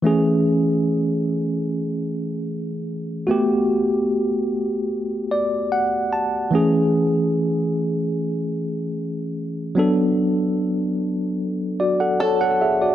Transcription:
<<
  \new Staff \with { instrumentName = "Five-string banjo" } { \time 4/4 \key a \major \tempo 4 = 74 r1 | r1 | r1 | r2. a'4 | }
  \new Staff \with { instrumentName = "Tine electric piano" } { \time 4/4 \key a \major << { r1 | r2 r8 d''8 fis''8 a''8 | r1 | r2 r8 <fis' d''>16 <a' fis''>16 <cis'' a''>16 <a' fis''>16 <gis' e''>16 <fis' d''>16 | } \\ { <e a cis' gis'>1 | <a b fis' g'>1 | <e a cis' gis'>1 | <fis b d' a'>1 | } >> }
>>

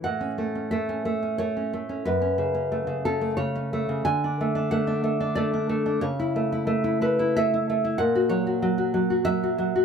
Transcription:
\new Staff \with { instrumentName = "Nylon-string guitar" } { \time 3/4 \key a \major \tempo 4 = 92 << { fis''4 e''4 cis''4 | b'4. a'8 cis''4 | gis''4 fis''4 d''4 | cis''4. b'8 e''4 |
\key fis \phrygian fis''8 cis''4. e''4 | } \\ { a,16 cis'16 a16 cis'16 a16 cis'16 a16 cis'16 a16 cis'16 a16 cis'16 | fis,16 cis'16 cis16 cis'16 a16 cis16 cis'16 a16 cis16 cis'16 a16 cis16 | d16 d'16 a16 d'16 a16 d'16 a16 d'16 a16 d'16 a16 d'16 | cis16 e'16 a16 e'16 a16 e'16 a16 e'16 a16 e'16 a16 e'16 |
ais,16 fis'16 fis16 fis'16 fis16 fis'16 fis16 fis'16 fis16 fis'16 fis16 fis'16 | } >> }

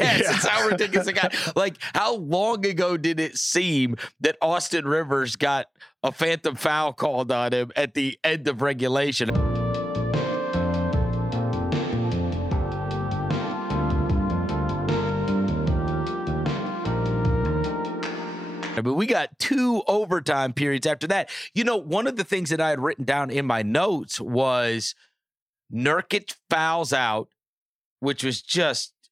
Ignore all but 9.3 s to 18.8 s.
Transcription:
<<
  \new Staff \with { instrumentName = "Flugelhorn" } { \time 4/4 \key bes \major \tempo 4 = 76 d''4 c''4 a'8 g'4 r8 | g'4 f'4 f'4 bes'8. r16 | g'4 f'8 bes'2 r8 | }
  \new Staff \with { instrumentName = "Ambient pad" } { \time 4/4 \key bes \major << { <c bes a''>1~ | <c bes a''>1 | g2. r4 | } \\ { d''1 | f'1 | f'2. r4 | } >> }
  \new Staff \with { instrumentName = "Tine electric piano" } { \time 4/4 \key bes \major <f bes c' d' a'>4. <f bes c' d' a'>4 <f bes c' d' a'>8 r4 | <g bes c' f' a'>4. <g bes c' f' a'>4 <g bes c' f' a'>8 r4 | <f a d' ees' g'>4. <f bes d' ees' g'>4 <f a d' ees' g'>8 r4 | }
  \new Staff \with { instrumentName = "Fingered electric bass" } { \clef bass \time 4/4 \key bes \major bes,,8 r16 bes,,16 r8 f,8 bes,,8 bes,16 f,,16 r16 bes,16 f,16 f,,16 | g,,8. g,,16 r8 d,8 g,16 f,16 d,16 g,,8. g,16 ees,16~ | ees,8 r16 ees,16 r8 bes,,8. ees,16 r4. | }
  \new DrumStaff \with { instrumentName = "Drums" } \drummode { \time 4/4 <hh bd>16 hh16 hh16 hh16 <hh sn>16 hh16 hh16 hh16 <hh bd>16 hh16 hh16 hh16 <hh sn>16 hh16 hh16 hh16 | <hh bd>16 hh16 hh16 hh16 <hh sn>16 hh16 hh16 <hh bd>16 <hh bd>16 hh16 hh16 hh16 <hh sn>16 hh16 hh16 hh16 | <hh bd>16 hh16 hh16 hh16 <hh sn>16 hh16 hh16 hh16 <hh bd>16 hh16 hh16 hh16 hc8. hc16 | }
>>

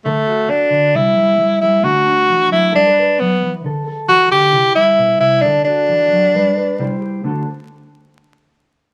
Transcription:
<<
  \new Staff \with { instrumentName = "Tenor saxophone" } { \time 4/4 \key d \mixolydian \tempo 4 = 134 a4 d'4 e'4. e'8 | fis'4. e'8 d'4 b8. r16 | r4 fis'8 g'4 e'4 e'8 | d'8 d'2. r8 |
r1 | }
  \new Staff \with { instrumentName = "Clean electric guitar" } { \clef bass \time 4/4 \key d \mixolydian << { a'8 fis'4. g8 g8 r8 g8 | <a d'>8 d'4. a'16 b'16 b'4. | a'8 a'4. e'8 g4. | a'8 fis'4. b'8 b'8 <g e' g' c''>8 g'8 |
<a d' fis' a'>8 r2. r8 | } \\ { d4 r8 d8 c4 g8 r8 | d4 e8 fis8 g4 fis8 e8 | d4 e8 d8 c4 b,8 c8 | d4 e8 fis8 g4 c4 |
d8 r2. r8 | } >> }
>>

